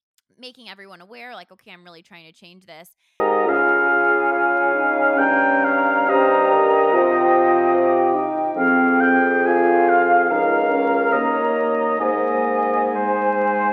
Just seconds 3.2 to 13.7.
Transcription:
3.20 3.48 G#2 soft
3.20 3.47 G4 medium
3.20 3.49 A#4 soft
3.20 3.50 D#5 soft
3.20 3.50 A#5 soft
3.46 5.18 C#3 soft
3.46 4.74 F4 soft
3.46 3.89 G#4 soft
3.46 4.31 F5 soft
3.46 5.19 G#5 soft
3.89 4.34 G#4 soft
4.31 6.10 C#5 soft
4.31 5.20 F5 soft
4.75 5.17 D#4 medium
5.16 6.95 G2 soft
5.16 6.10 C#4 medium
5.16 5.66 G5 soft
5.16 6.97 A#5 soft
5.65 6.11 F5 medium
6.09 6.95 G4 medium
6.09 6.54 C5 medium
6.09 8.29 D#5 soft
6.53 6.96 A#4 medium
6.93 8.29 C3 medium
6.93 8.16 F4 medium
6.93 7.34 C5 medium
6.93 7.76 G5 soft
7.35 7.77 C5 soft
7.75 8.29 G4 soft
7.75 9.15 G5 soft
8.15 8.55 D#4 medium
8.56 10.26 F2 medium
8.56 9.15 C4 medium
8.56 10.26 G#4 soft
8.56 9.02 F5 soft
9.00 9.48 G5 medium
9.46 10.34 F4 medium
9.46 10.32 F5 soft
9.46 9.91 G#5 soft
9.89 10.29 F5 soft
10.29 11.10 C#2 soft
10.29 10.72 D#4 medium
10.29 11.14 A#4 soft
10.29 11.14 F5 soft
10.29 11.99 A#5 soft
10.71 11.12 C#4 medium
11.12 11.98 D#2 soft
11.12 11.99 A#3 medium
11.12 12.00 C#5 soft
11.12 12.00 D#5 soft
11.99 13.72 G#2 soft
11.99 12.97 A#3 soft
11.99 13.72 C5 soft
11.99 12.84 D#5 soft
11.99 13.72 G#5 soft
12.95 13.72 G#3 soft
12.95 13.72 C5 soft

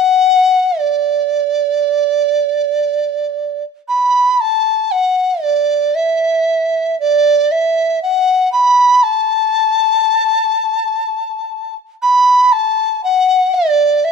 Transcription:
0.00 0.80 F#5 medium
0.79 3.63 D5 medium
3.88 4.42 B5 medium
4.40 4.92 A5 medium
4.91 5.44 F#5 medium
5.42 5.96 D5 medium
5.94 6.98 E5 medium
6.99 7.52 D5 loud
7.51 8.02 E5 medium
8.02 8.49 F#5 medium
8.52 9.04 B5 loud
9.03 11.75 A5 loud
12.02 12.53 B5 loud
12.52 13.01 A5 loud
13.03 13.55 F#5 loud
13.54 14.05 D5 medium
14.04 14.12 E5 medium

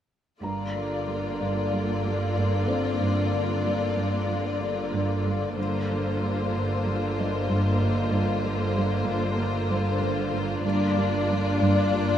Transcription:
0.42 5.53 G1 soft
0.42 0.63 G2 soft
0.42 5.53 G2 soft
0.42 5.52 D3 soft
0.42 5.52 A#3 soft
0.42 5.53 F4 soft
0.42 5.53 D5 soft
0.42 2.33 A#5 soft
0.76 0.95 G3 soft
1.08 1.27 G3 soft
1.41 1.60 G2 soft
1.41 3.29 D5 soft
1.73 1.92 G3 soft
2.05 2.24 G3 soft
2.36 2.55 G2 soft
2.68 2.88 G2 soft
2.68 4.57 C4 soft
2.68 4.57 C5 soft
3.01 3.20 G2 soft
3.33 3.52 G3 soft
3.65 3.84 G3 soft
3.96 4.16 G2 soft
4.29 4.48 G3 soft
4.60 4.80 G3 soft
4.94 5.13 G2 soft
5.26 5.45 G2 soft
5.57 10.60 G1 soft
5.57 5.76 G2 soft
5.57 10.60 G2 soft
5.57 10.60 D3 soft
5.57 10.60 A#3 soft
5.57 10.60 F4 soft
5.57 10.60 C5 soft
5.90 6.09 G3 soft
6.21 6.41 G3 soft
6.54 6.73 G2 soft
6.86 7.05 G3 soft
7.17 7.36 G3 soft
7.17 9.03 D#5 soft
7.49 7.67 G2 soft
7.81 7.99 G2 soft
8.12 8.31 G2 soft
8.43 8.62 G3 soft
8.75 8.93 G3 soft
9.07 9.26 G2 soft
9.38 9.57 G3 soft
9.69 9.88 G3 soft
10.00 10.19 G2 soft
10.32 10.51 G2 soft
10.64 12.17 G1 soft
10.64 10.84 G2 soft
10.64 12.17 G2 soft
10.64 12.17 A#3 soft
10.64 12.17 D4 soft
10.64 12.17 F4 soft
10.64 12.17 D5 soft
10.97 11.16 G3 soft
11.26 11.48 G3 soft
11.26 12.17 D5 soft
11.61 11.80 G2 medium
11.92 12.11 G3 soft

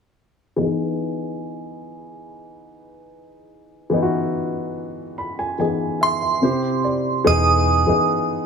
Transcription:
0.56 3.87 E3 medium
0.56 3.88 B3 medium
0.60 3.89 D#4 medium
0.60 3.90 G#4 medium
3.90 5.54 E3 medium
3.90 5.55 B3 medium
3.90 5.56 D#4 medium
3.96 4.01 E4 medium
4.02 5.61 F#4 medium
5.18 5.37 B5 medium
5.39 5.58 G#5 medium
5.58 6.42 E3 medium
5.58 6.43 B3 soft
5.58 6.43 D#4 soft
5.58 6.44 G#4 medium
5.58 5.98 G#5 medium
6.01 6.20 E5 medium
6.01 7.31 C6 medium
6.22 6.41 E5 medium
6.41 7.25 C3 medium
6.41 7.26 C4 medium
6.41 7.26 E4 medium
6.41 7.27 G4 medium
6.41 6.81 C5 medium
6.84 7.23 D5 medium
7.24 7.85 E1 loud
7.24 7.70 E3 medium
7.24 7.70 B3 medium
7.24 7.71 D#4 medium
7.24 7.71 G#4 loud
7.24 8.06 D#6 loud
7.87 8.45 E3 medium
7.87 8.45 B3 medium
7.87 8.45 D#4 medium
7.87 8.45 G#4 medium
7.87 muted fingered electric bass stroke soft

